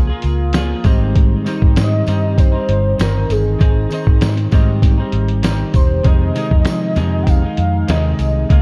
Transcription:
0.00 0.12 C#2 medium
0.07 0.54 A#3 soft
0.07 0.55 F4 medium
0.07 0.54 G#4 medium
0.22 0.73 C#2 medium
0.22 closed hi-hat medium
0.22 tambourine soft
0.53 0.85 F3 medium
0.53 0.85 A#3 medium
0.53 0.86 F4 medium
0.53 snare loud
0.53 closed hi-hat loud
0.53 tambourine medium
0.57 0.86 G#4 medium
0.84 1.34 G#1 medium
0.84 1.46 G#2 medium
0.84 1.44 D#3 medium
0.84 1.45 G3 medium
0.84 1.47 C4 loud
0.84 1.48 D#4 loud
0.84 kick medium
0.84 closed hi-hat medium
0.84 tambourine medium
1.16 kick loud
1.16 closed hi-hat loud
1.45 2.07 D#3 medium
1.45 2.07 G3 medium
1.45 2.08 C4 medium
1.45 2.08 D#4 medium
1.45 closed hi-hat medium
1.45 tambourine medium
1.62 1.74 G#1 loud
1.62 kick medium
1.76 2.01 G#2 loud
1.76 2.35 D#5 loud
1.76 snare loud
1.76 closed hi-hat loud
1.76 tambourine medium
2.07 2.56 G2 medium
2.07 2.53 D#3 medium
2.07 2.54 G3 medium
2.07 2.53 C4 medium
2.07 2.51 D#4 medium
2.07 closed hi-hat medium
2.07 tambourine soft
2.38 3.03 C5 loud
2.38 kick medium
2.38 closed hi-hat loud
2.38 tambourine soft
2.52 3.00 G3 medium
2.52 3.00 C4 soft
2.52 2.99 D#4 medium
2.69 2.93 G1 loud
2.69 closed hi-hat medium
2.98 3.24 G1 medium
2.98 3.58 D#3 medium
2.98 3.61 C4 medium
2.98 3.33 A#4 medium
2.98 snare loud
2.98 closed hi-hat medium
2.98 tambourine medium
3.02 3.62 D#4 medium
3.30 3.54 G1 medium
3.30 4.22 G#4 medium
3.30 closed hi-hat medium
3.30 tambourine soft
3.59 3.85 G#1 medium
3.59 3.89 D#3 medium
3.59 3.92 C4 medium
3.59 3.92 D#4 medium
3.59 kick medium
3.59 closed hi-hat medium
3.59 tambourine soft
3.90 4.52 D#3 medium
3.90 4.53 C4 medium
3.90 4.54 D#4 medium
3.90 closed hi-hat medium
3.90 tambourine medium
4.07 4.19 G#1 loud
4.07 kick medium
4.21 4.46 G#2 loud
4.21 snare loud
4.21 closed hi-hat medium
4.21 tambourine medium
4.37 closed hi-hat soft
4.51 4.98 G#2 medium
4.51 5.01 G#2 medium
4.51 4.98 D#3 medium
4.51 4.99 G3 medium
4.51 4.99 C4 medium
4.51 4.96 D#4 medium
4.51 kick medium
4.51 closed hi-hat medium
4.51 tambourine soft
4.82 kick medium
4.82 snare soft
4.82 closed hi-hat medium
4.82 tambourine soft
4.98 5.43 G3 medium
4.98 5.44 C4 medium
4.98 5.44 D#4 medium
5.12 5.62 G#1 medium
5.12 closed hi-hat medium
5.28 closed hi-hat soft
5.42 6.03 D#3 medium
5.42 6.05 G3 medium
5.42 6.06 C4 medium
5.42 6.07 D#4 medium
5.42 snare loud
5.42 closed hi-hat loud
5.42 tambourine medium
5.74 5.99 E1 medium
5.74 6.08 C5 medium
5.74 kick medium
5.74 closed hi-hat medium
5.74 tambourine medium
6.04 6.30 F2 loud
6.04 6.33 C3 medium
6.04 6.34 D#3 medium
6.04 6.36 G#3 medium
6.04 7.24 D#5 loud
6.04 kick loud
6.04 closed hi-hat medium
6.04 tambourine soft
6.08 6.37 D#4 medium
6.34 6.96 C3 medium
6.34 6.96 D#3 medium
6.34 6.97 G#3 medium
6.34 6.97 D#4 medium
6.34 closed hi-hat medium
6.34 tambourine medium
6.51 6.64 F2 medium
6.51 kick medium
6.65 6.98 F3 loud
6.65 snare loud
6.65 closed hi-hat loud
6.65 tambourine medium
6.96 7.42 F2 medium
6.96 7.46 F2 medium
6.96 7.43 C3 loud
6.96 7.43 D#3 medium
6.96 7.43 G#3 loud
6.96 7.41 D#4 medium
6.96 closed hi-hat medium
6.96 tambourine soft
7.23 7.31 G5 medium
7.27 7.91 F5 loud
7.27 kick medium
7.27 closed hi-hat medium
7.27 tambourine soft
7.42 7.88 D#3 soft
7.42 7.89 G#3 soft
7.42 7.88 D#4 medium
7.57 7.83 F2 medium
7.57 closed hi-hat medium
7.87 8.13 D#2 medium
7.87 8.49 C3 medium
7.87 8.50 D#3 medium
7.87 8.51 G#3 medium
7.87 8.51 D#4 medium
7.87 8.51 D#5 medium
7.87 snare loud
7.87 closed hi-hat loud
7.87 tambourine medium
8.19 8.44 C2 medium
8.19 closed hi-hat medium
8.19 tambourine soft
8.49 8.62 C#2 medium
8.49 8.62 C#3 medium
8.49 8.62 G#3 medium
8.49 8.62 A#3 medium
8.49 8.62 F4 medium
8.49 8.62 F5 medium
8.49 kick loud
8.49 closed hi-hat medium

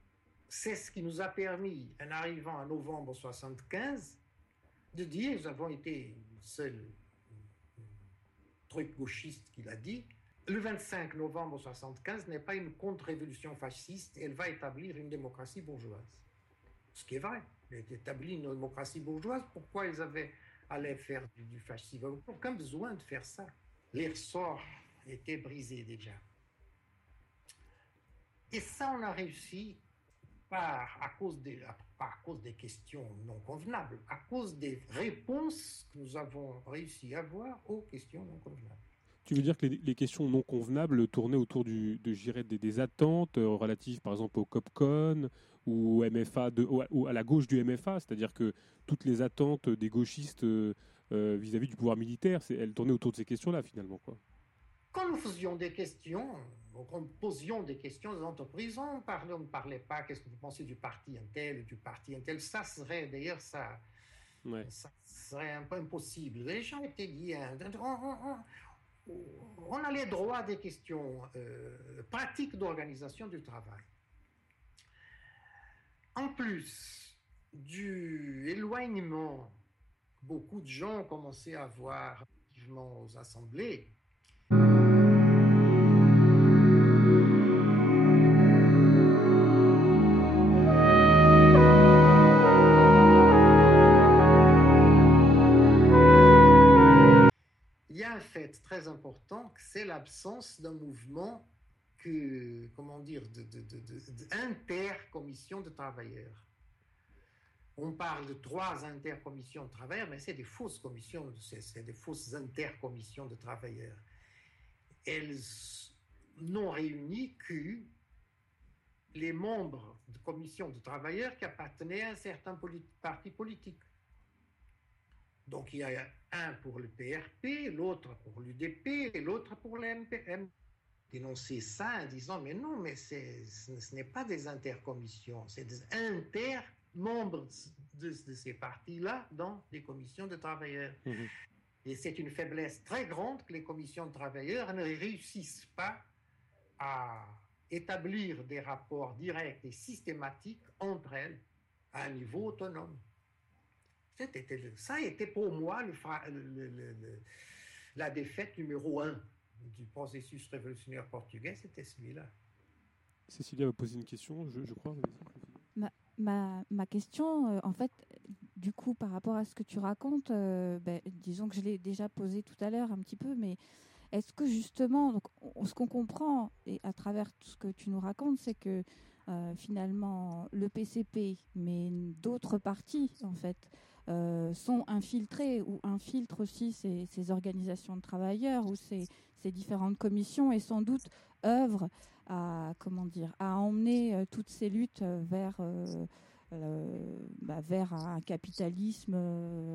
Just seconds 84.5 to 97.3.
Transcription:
84.50 89.82 A#2 medium
84.50 89.81 D#3 medium
84.50 97.30 D#3 medium
84.50 97.30 G#3 medium
84.50 89.81 C#4 medium
84.50 97.30 D#4 medium
84.50 97.30 F#4 medium
89.81 97.30 D#2 medium
89.88 97.30 A#2 medium
90.05 96.65 D#3 medium
90.05 97.30 C#4 medium
90.68 91.57 D#5 loud
91.56 92.45 B4 medium
92.44 93.33 A#4 loud
93.32 94.21 G#4 medium
94.20 94.83 F#4 medium
95.91 96.78 B4 loud
96.38 97.30 C#3 medium
96.76 97.30 A#4 loud

